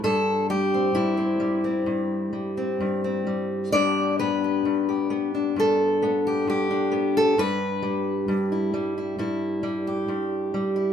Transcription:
0.04 0.94 G2 medium
0.04 0.49 A4 medium
0.50 1.39 G3 medium
0.50 1.86 G4 medium
0.74 1.16 C4 soft
0.95 1.86 G2 medium
0.95 3.73 E4 medium
1.17 1.63 C4 soft
1.40 2.32 G3 medium
1.64 2.56 C4 soft
1.86 2.80 G2 medium
2.33 3.26 G3 soft
2.57 3.03 C4 soft
2.80 3.73 G2 medium
3.04 3.68 C4 soft
3.27 3.74 G3 soft
3.72 4.65 G2 medium
3.72 4.20 B3 soft
3.72 5.33 D4 soft
3.72 4.44 G4 soft
3.72 4.19 D5 loud
4.19 5.10 B3 medium
4.19 6.03 B4 medium
4.44 4.88 G4 soft
4.65 5.56 G2 medium
4.89 5.59 G4 soft
5.10 6.01 B3 medium
5.35 6.69 D4 soft
5.56 6.46 G2 medium
5.56 7.16 A4 medium
6.02 6.90 B3 soft
6.27 6.48 G4 medium
6.47 7.37 G2 medium
6.47 7.39 G4 medium
6.71 7.33 D4 soft
6.92 7.32 B3 soft
7.17 7.39 A4 medium
7.38 8.27 G2 medium
7.38 9.87 B4 medium
7.82 8.72 G3 medium
8.28 9.17 G2 medium
8.52 8.97 E4 soft
8.74 9.62 G3 medium
8.98 9.19 E4 soft
9.19 10.07 G2 medium
9.19 10.75 E4 soft
9.63 10.53 G3 medium
9.87 10.93 G4 soft
10.08 10.93 G2 medium
10.54 10.93 G3 medium
10.76 10.93 E4 soft

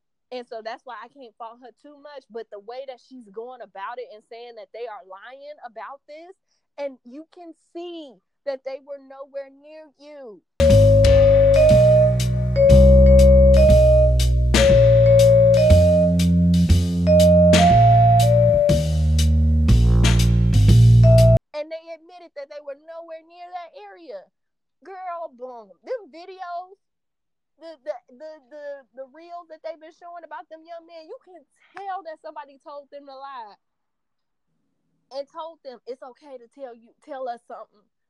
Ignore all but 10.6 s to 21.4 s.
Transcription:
10.60 11.02 C#5 medium
10.70 11.65 G#1 medium
10.70 open hi-hat soft
11.04 11.52 C#5 medium
11.04 kick medium
11.04 ride medium
11.54 12.02 D#5 medium
11.54 open hi-hat soft
11.69 12.66 B1 medium
11.69 open hi-hat soft
12.20 closed hi-hat soft
12.56 13.01 C#5 medium
12.69 13.65 C2 medium
12.69 open hi-hat soft
13.06 13.52 C#5 medium
13.19 closed hi-hat soft
13.54 14.02 D#5 medium
13.54 open hi-hat soft
13.69 14.65 B1 medium
13.69 open hi-hat soft
14.20 closed hi-hat soft
14.54 15.02 C#5 medium
14.54 snare medium
14.54 ride medium
14.69 15.65 A#1 medium
15.06 15.51 C#5 medium
15.19 closed hi-hat soft
15.54 16.02 D#5 medium
15.54 open hi-hat soft
15.70 16.65 F2 medium
15.70 open hi-hat soft
16.19 closed hi-hat soft
16.54 open hi-hat soft
16.69 17.65 F2 medium
16.69 open hi-hat soft
17.07 17.52 D#5 medium
17.20 closed hi-hat soft
17.53 snare medium
17.53 ride medium
17.58 18.17 F5 medium
17.70 18.50 A#1 medium
18.20 18.67 D5 medium
18.20 closed hi-hat soft
18.53 muted upright bass stroke soft
18.69 19.65 D#2 medium
18.69 open hi-hat soft
19.19 closed hi-hat soft
19.68 20.49 A#1 medium
19.68 open hi-hat soft
20.03 snare soft
20.19 closed hi-hat soft
20.53 20.67 G#1 medium
20.53 open hi-hat soft
20.68 21.37 A#1 medium
20.68 open hi-hat soft
21.04 21.37 E5 medium
21.18 closed hi-hat soft

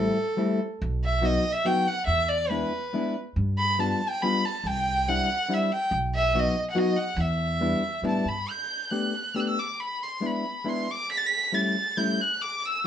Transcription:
0.00 0.17 G3 medium
0.00 0.17 A3 soft
0.00 0.17 C4 soft
0.00 0.17 E4 soft
0.00 0.57 A4 medium
0.37 0.59 G3 medium
0.37 0.59 A3 soft
0.37 0.59 C4 medium
0.37 0.59 E4 medium
0.82 1.36 B1 loud
1.04 1.27 E5 medium
1.21 1.43 F#3 soft
1.21 1.44 B3 soft
1.21 1.44 D#4 medium
1.21 1.44 F#4 medium
1.21 1.54 D#5 medium
1.52 1.67 E5 medium
1.65 1.86 F#3 medium
1.65 1.86 B3 medium
1.65 1.87 D#4 medium
1.65 1.87 F#4 medium
1.65 1.89 G5 medium
1.88 2.06 F#5 medium
2.07 2.62 E2 medium
2.07 2.30 E5 medium
2.29 2.51 D5 medium
2.50 2.71 G#3 medium
2.50 2.71 B3 soft
2.50 2.71 D4 soft
2.50 2.72 E4 medium
2.50 3.14 B4 medium
2.93 3.15 G#3 medium
2.93 3.15 B3 soft
2.93 3.15 D4 medium
2.93 3.15 E4 medium
3.36 3.92 G2 medium
3.58 3.82 B5 medium
3.79 4.00 G3 soft
3.79 4.00 B3 soft
3.79 4.00 D4 soft
3.79 4.01 F4 soft
3.79 4.11 A5 medium
4.09 4.24 G5 medium
4.22 4.43 G3 medium
4.22 4.44 B3 medium
4.22 4.44 D4 soft
4.22 4.44 F4 medium
4.22 4.47 B5 medium
4.45 4.68 A5 medium
4.64 5.19 C2 medium
4.64 5.10 G5 medium
5.08 5.28 G3 medium
5.08 5.29 C4 soft
5.08 5.28 D4 soft
5.08 5.29 E4 medium
5.08 5.55 F#5 medium
5.49 5.70 G3 medium
5.49 5.70 C4 soft
5.49 5.69 D4 medium
5.49 5.70 E4 medium
5.54 5.73 E5 medium
5.72 5.92 G5 medium
5.91 6.46 B1 loud
6.15 6.41 E5 medium
6.35 6.55 F#3 medium
6.35 6.55 B3 medium
6.35 6.55 D#4 soft
6.35 6.55 F#4 medium
6.39 6.64 D#5 medium
6.70 6.80 F#5 medium
6.75 6.96 F#3 medium
6.75 6.96 B3 medium
6.75 6.96 D#4 medium
6.75 6.96 F#4 medium
6.75 6.99 D#5 medium
6.97 7.21 F#5 medium
7.16 7.73 E2 loud
7.16 8.05 E5 medium
7.61 7.82 G3 soft
7.61 7.82 B3 soft
7.61 7.82 D4 medium
7.61 7.82 E4 medium
8.02 8.22 A2 medium
8.02 8.25 G3 medium
8.02 8.25 B3 medium
8.02 8.25 D4 medium
8.02 8.26 E4 medium
8.07 8.30 A5 medium
8.25 8.45 G2 medium
8.25 8.51 B5 medium
8.50 8.92 G6 medium
8.91 9.13 A3 soft
8.91 9.13 B3 soft
8.91 9.13 D4 soft
8.91 9.13 G4 soft
8.91 9.37 F#6 medium
9.34 9.57 A3 soft
9.34 9.57 B3 soft
9.34 9.57 D4 soft
9.34 9.57 G4 medium
9.34 9.41 E6 medium
9.40 9.49 F#6 soft
9.47 9.61 E6 medium
9.59 9.82 D6 medium
9.80 10.05 B5 medium
10.03 10.28 C6 medium
10.21 10.44 G#3 medium
10.21 10.44 B3 soft
10.21 10.44 D4 soft
10.21 10.45 E4 soft
10.26 10.70 B5 medium
10.64 10.87 G#3 medium
10.64 10.88 B3 soft
10.64 10.88 D4 soft
10.64 10.88 E4 medium
10.68 10.92 C6 medium
10.91 11.11 D6 medium
11.11 11.19 B6 medium
11.17 11.28 A6 medium
11.26 11.56 B6 medium
11.52 11.75 G3 medium
11.52 11.75 A3 soft
11.52 11.75 C#4 soft
11.52 11.75 E4 soft
11.52 11.99 A6 medium
11.97 12.19 G3 soft
11.97 12.19 A3 soft
11.97 12.19 C#4 medium
11.97 12.19 E4 medium
11.97 12.23 G6 medium
12.21 12.43 F#6 medium
12.42 12.67 D6 medium
12.66 12.87 E6 medium

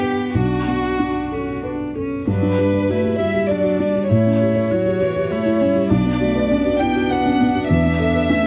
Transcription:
0.00 0.31 G2 medium
0.00 0.37 B3 medium
0.00 0.38 B3 soft
0.00 0.38 D4 soft
0.00 0.35 G4 medium
0.00 0.38 B4 soft
0.35 2.24 B1 soft
0.35 0.94 D4 soft
0.35 1.64 F#4 medium
0.67 1.19 B3 soft
1.00 1.51 D4 soft
1.00 1.34 D4 soft
1.32 1.64 C#4 soft
1.32 1.83 A4 soft
1.63 1.96 D4 soft
1.63 2.15 B4 soft
1.95 2.28 C#4 soft
1.95 2.28 A4 soft
2.27 4.07 G2 soft
2.27 2.62 F#3 soft
2.27 2.92 D4 soft
2.27 3.16 B4 medium
2.42 2.68 D4 soft
2.58 2.90 G3 soft
2.58 2.83 G4 soft
2.73 2.98 D5 soft
2.89 3.20 A3 soft
2.89 3.52 E4 soft
2.89 3.14 F#4 soft
3.04 3.29 G4 soft
3.19 3.52 G3 soft
3.19 3.35 F#4 soft
3.19 3.50 E5 medium
3.34 3.59 G4 soft
3.49 3.81 F#3 soft
3.49 4.11 D4 soft
3.49 3.74 D5 soft
3.49 4.11 D5 medium
3.64 3.89 F#4 soft
3.80 4.12 G3 soft
3.80 4.04 D4 soft
3.95 4.11 G4 soft
4.10 5.87 A2 medium
4.10 4.73 A3 soft
4.10 4.73 E4 soft
4.10 5.87 C#5 medium
4.26 4.51 C#4 soft
4.41 4.65 G4 soft
4.55 4.80 C#5 soft
4.71 5.03 F#3 soft
4.71 4.95 E4 soft
4.71 5.33 F#4 soft
4.86 5.10 G4 soft
5.01 5.33 E3 soft
5.01 5.16 F#4 soft
5.16 5.41 G4 soft
5.31 5.63 A3 soft
5.31 5.92 E4 soft
5.31 5.55 C#5 soft
5.46 5.70 E4 soft
5.61 5.92 G3 medium
5.61 5.85 C#4 soft
5.76 5.91 G4 soft
5.91 7.65 B1 medium
5.91 6.23 F#3 soft
5.91 6.50 D4 medium
5.91 6.79 D5 medium
6.05 6.30 B3 soft
6.20 6.52 A3 soft
6.20 6.45 F#4 soft
6.36 6.60 B4 soft
6.51 6.80 B3 soft
6.51 6.75 C#4 soft
6.51 8.31 D4 medium
6.66 6.90 F#4 soft
6.80 8.26 B3 soft
6.80 6.95 E4 soft
6.80 7.10 G5 medium
6.96 7.19 F#4 soft
7.09 7.34 B4 soft
7.09 7.69 F#5 medium
7.26 7.49 C#4 soft
7.40 7.64 B3 soft
7.55 7.70 F#4 soft
7.68 8.46 E2 medium
7.68 8.46 E5 medium
7.85 8.09 B3 soft
7.99 8.23 A4 soft
8.15 8.38 B4 soft
8.30 8.46 A3 soft
8.30 8.46 C#4 medium
8.30 8.46 D4 soft

